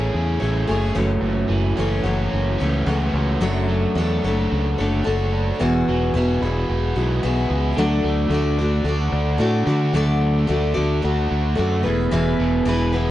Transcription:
Already playing: A2 E3 C#4 E4 G#4 C#5
0.14 E2 C#4
0.40 A1 A3 E4 G#4 C#5
0.67 F#1 A3 E4 G#4 C#5
0.94 F#1 F#2 E3 F#3 A3 C#4 C#5
1.21 F#1 F#2
1.48 F#1 E3
1.77 F#1 E3 A3 C#4 C#5
2.03 F#1 E3 A3 C#4 F#4 C#5
2.31 F#1 C#4
2.58 C#2 A3 C#4 C#5
2.63 E3 A3
2.86 C#2 E3 A3 C#4 F#4 C#5
3.14 C#2 C#4
3.40 F#1 F#2 F#3 A3 D4 A4 C#5
3.68 F#3
3.95 E2 A3 D4 A4
4.00 C#5
4.24 F#1 A3 D4 F#4 A4 C#5
4.51 C#2 D4
4.78 F#1 A3 D4 A4 C#5
5.04 F#1 A3 D4 F#4 A4 C#5
5.33 D4
5.59 E1 E2 E3 B3 E4 F#4 G#4
5.88 E1 F#3
6.14 E1 B3 E4 F#4 G#4
6.41 E1 E4 F#4 G#4
6.45 E4
6.69 E1 B3
6.96 B1 G#3 E4 F#4 G#4
7.23 B1 B3 E4 F#4 G#4
7.49 C#2 B3
7.76 D2 D3 F#3 A3 D4 F#4 D5
8.04 D2 A3
8.29 D2 D3 A3 D4 F#4
8.34 D5
8.58 A3 D4 F#4 D5
8.84 D2 A3 D4 F#4
8.89 D5
9.12 D2 D4
9.38 A2 A3 D4 F#4 D5
9.66 D3 A3 D4 F#4 D5
9.93 D2 D3 F#3 A3 D4 F#4 D5
10.21 A3
10.47 D2 D3 A3 D4 F#4 D5
10.74 D2 A3 D4 F#4 D5
11.02 D2 A3 D4 F#4 D5
11.30 D2 D4
11.55 F#2 A3 D4 F#4 D5
11.83 E1 E2 E4 G#4 B4
12.11 E1 E2 E3 E4 G#4 B4
12.39 E1 B2
12.65 E1 E3 E4 G#4 B4
12.93 B3 E4 G#4 B4

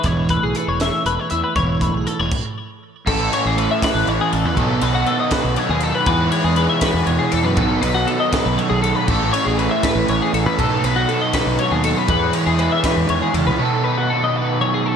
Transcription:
Already playing: B4
0.04 E1 E3 C#5, kick, closed hi-hat
0.29 A3 B4, kick, closed hi-hat
0.42 B1 G#4
0.55 A4 B4, closed hi-hat
0.68 E1 C#5
0.80 C#5 E5, snare, closed hi-hat
1.05 E1 A4 B4, closed hi-hat
1.19 B4 C#5
1.30 E2 E4 E5, closed hi-hat
1.44 B4
1.55 E1 E3 C#5, kick, closed hi-hat
1.81 A3 B4, kick, closed hi-hat
1.94 B1 G#4
2.07 A4, closed hi-hat
2.20 E1 B4 C#5
2.31 kick, crash
3.06 A1 A2 E3 A3 C#4 E4 A4, kick, crash
3.19 B4
3.33 C#4 C#5, ride
3.45 A1 G#4
3.56 A3 A4 B4, ride
3.69 B4 E5
3.82 B4, kick, snare, ride
3.95 A1
4.07 A1 E3 B4 C#5, ride
4.21 G#4
4.33 A1 A4, ride
4.45 E2 B4
4.56 B1 B2 D#3 F#3 B3 D#4 A4, kick, ride
4.81 B1 D#4 B4, ride
4.95 F#4
5.06 B3 A4, ride
5.20 D#5
5.31 F#4 B4, kick, snare, ride
5.44 B1
5.56 F#3 A4 C#5, ride
5.69 D#2 G#4
5.81 A4, ride
5.95 B4
6.06 E2 E3 G#3 B3 D#4 E4 F#4 G#4 B4, kick, ride
6.11 B4
6.32 C#5, ride
6.44 E2 G#4
6.56 G#3 B4, ride
6.69 E5
6.81 F#4 B4, kick, snare, ride
6.94 E2
7.06 E2 B2 C#5, ride
7.19 G#4
7.32 E2 A4, ride
7.45 F#2 B4
7.56 B1 B2 D#3 F#3 B3 D#4 F#4 A4, kick, ride
7.60 A4
7.82 B1 D#4 B4, ride
7.95 F#4
8.07 B3 A4, ride
8.20 D#5
8.32 E4 B4, kick, snare, ride
8.46 B1 F#4
8.58 F#3 A4 C#5, ride
8.70 B1 G#4
8.82 A4, ride
8.95 B4
9.07 A1 A2 E3 A3 C#4 E4 A4, kick, crash
9.23 B4
9.33 C#4 C#5, ride
9.45 A1 G#4
9.58 A3 B4, ride
9.71 E5
9.83 B4, kick, snare, ride
9.95 A1
10.08 A1 E3 B4 C#5, ride
10.22 G#4
10.33 A1 A4, ride
10.46 E2 B4
10.58 B1 B2 D#3 F#3 B3 D#4 A4, kick, ride
10.84 B1 D#4 B4, ride
10.96 F#4
11.09 B3 A4, ride
11.21 D#5
11.33 F#4 B4, kick, snare, ride
11.46 B1
11.59 F#3 A4 C#5, ride
11.71 D#2 G#4
11.84 A4, ride
11.97 B4
12.08 E2 E3 G#3 B3 E4 G#4 B4, kick, ride
12.33 C#5, ride
12.46 E2 G#4
12.59 G#3 B4, ride
12.72 E5
12.84 E3 B4, kick, snare, ride
12.96 E2
13.09 E2 D#3 C#5, ride
13.22 G#4
13.34 E2 C#3 A4, ride
13.47 C#2 B4
13.58 B2 D#3 F#3 B3 D#4 A4
13.84 D#4 B4
13.98 F#4
14.10 B3 A4
14.24 D#5
14.35 F#4 B4
14.61 F#3 A4 C#5
14.74 G#4
14.86 A4

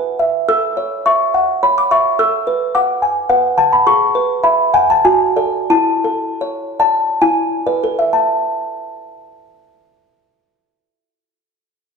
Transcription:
Already playing: E4 B4
0.19 E5
0.48 A4 E6
0.77 C#5
1.06 E5 C#6
1.34 F#5
1.63 C#5 B5
1.78 D6
1.91 E5 C#6
2.19 A4 E6
2.47 B4
2.75 F#5 D6
3.02 G#5
3.29 B4 F#5
3.58 F#5 A5
3.73 B5
3.87 G#4 C#6
4.15 B4
4.44 E5 B5
4.74 F#5 G#5
4.90 A5
5.05 F#4 G#5
5.36 A4 D5
5.70 E4 A5
6.04 A4
6.41 C#5
6.80 D5 A5
7.22 E4 G#5
7.67 B4 D5
7.84 A4
7.99 E5
8.13 A5

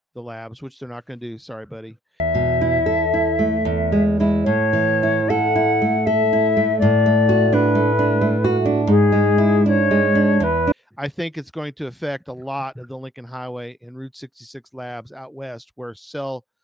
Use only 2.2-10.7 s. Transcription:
Already playing: E2 E5
2.35 B2
2.61 E4
2.86 A4
3.14 E4
3.39 A3
3.65 E2
3.92 G#3
4.20 G#3 E4
4.44 A2 C#5
4.73 E3
5.03 E4
5.29 A4 F#5
5.55 E4
5.82 A3
6.06 A4 E5
6.33 E4
6.57 A3
6.79 A2 D5
7.06 A3
7.29 F#4
7.53 D4 B4
7.75 A3
7.99 D4
8.21 A3
8.44 F#4
8.65 D4
8.87 G#2 G#4
9.12 G#3
9.38 E4
9.66 D4 C#5
9.91 G#3
10.15 D4
10.40 E2 B4
10.67 D4

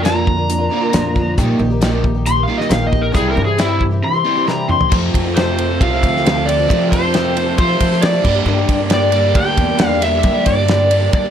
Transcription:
Already playing: F2
0.03 A#2 D3 F3 A#3 D4 F4 A#5, snare, closed hi-hat
0.14 A#3 D4 F4
0.27 A#2 D3, kick
0.37 A#3 D4 F4
0.49 A#2 D3, closed hi-hat
0.58 A#3 D4 F4
0.69 A#2 D3 F3 A#3 D4 F4
0.81 A#3 D4 F4
0.93 F2 A#2 D3 F3 A#3 D4 F4, snare, closed hi-hat
1.15 A#2 D3 F3 A#3 D4 F4, kick
1.37 A#1 A#2 D#3 G3 A#3 D#4 G4, kick, closed hi-hat
1.59 A#1 A#2 D#3 A#3 D#4 G4
1.70 A#3 D#4 G4
1.81 A#2 D#3 G3 A#3 D#4 G4, snare, closed hi-hat
1.92 A#3 D#4 G4
2.04 A#2 D#3, kick
2.14 A#3 D#4 G4
2.25 A#2 D#3 C6, closed hi-hat
2.36 A#3 D#4 G4
2.43 F5
2.47 A#2 D#3 G3 A#3 D#4 G4
2.58 A#3 D#4 G4 D#5, snare
2.69 A#1 A#2 D#3 A#3 D#4 G4 F5, snare, closed hi-hat
2.87 D#5
2.91 A#2 D#3 A#3 D#4 G4, kick
3.01 A#4
3.12 C2 C3 E3 G3 C4 E4 G4 G#4, kick, closed hi-hat
3.31 G3 A#4
3.35 G2 C3 E3 C4 E4 G4
3.45 C4 E4 G4 G#4
3.57 C3 E3 G3 C4 E4 G4, snare, closed hi-hat
3.69 C4 E4 G4
3.81 C3 E3, kick
3.91 C4 E4 G4
4.03 C3 E3 C6
4.13 C4 E4 G4
4.25 C3 E3 G3 C4 E4 G4
4.36 C4 E4 G4
4.47 C3 E3 G3 C4 E4 G4 A#5, snare
4.69 C3 E3 G3 C4 E4 G4 C6, mid tom
4.80 C4 E4 G4, floor tom
4.90 F2 C3 F3 A3 C4 F4 A4, kick, crash
5.14 F2, kick, ride
5.24 F3 A3 C4 A4
5.36 F2 C3 F3 A3 C4 A4 C5, snare, ride
5.58 F3 A3 C4 A4, ride
5.69 F3 A3 C4 A4
5.79 C2 F2 C3 F3 A3 C4 F4 F5, kick, ride
5.91 F3 A3 C4 A4
6.03 D2, kick, ride
6.16 snare
6.24 F2 C3 F3 A3 C4 A4, snare, ride
6.35 F3 A3 C4 A4
6.46 F3 A3 C4 A4 D5, ride
6.58 F3 A3 C4 A4
6.67 F2 C3 F3 A3 C4 A4, kick, ride
6.71 F4
6.92 F2 C5, kick, ride
7.02 F3 A3 C4 A4
7.13 F2 C3 F3 A3 C4 A4, snare, ride
7.35 F3 A3 C4 A4, ride
7.46 F3 A3 C4 A4
7.57 F2 C3 F3 A3 C4 F4 C5, kick, ride
7.68 F3 A3 C4 A4
7.80 F3, kick, ride
7.92 snare
8.02 F2 C3 F3 A3 C4 A4 D5, snare, ride
8.13 F3 A3 C4 A4
8.23 G2 D3 G3 A#3 D4 G4, kick, crash
8.35 G3 A#3 D4 G4
8.46 G2 D3 G3 A#3 D4 G4
8.69 G2, kick, ride
8.79 G3 A#3 D4 G4
8.90 G2 D3 G3 A#3 D4 G4 D5, snare, ride
9.12 G2 D3 G3 A#3 D4 G4, ride
9.35 D2 G5, kick, ride
9.45 G3 A#3 D4 G4
9.57 E2, kick, ride
9.77 G2 D3 G3 A#3 D4 G4, snare, ride
9.87 F5
10.01 G2 D3 G3 A#3 D4 G4 E5, snare, ride
10.12 G3 A#3 D4 G4
10.23 G2 D3 G3 A#3 D4 G4, kick, ride
10.46 G2 D5, kick, ride
10.58 G3 A#3 D4 G4
10.68 G2 D3 G3 A#3 D4 G4, snare, ride
10.91 G2 D3 G3 A#3 D4 G4, ride
11.03 G3 A#3 D4 G4
11.13 G3 D5, kick, ride
11.24 A#3 D4 G4

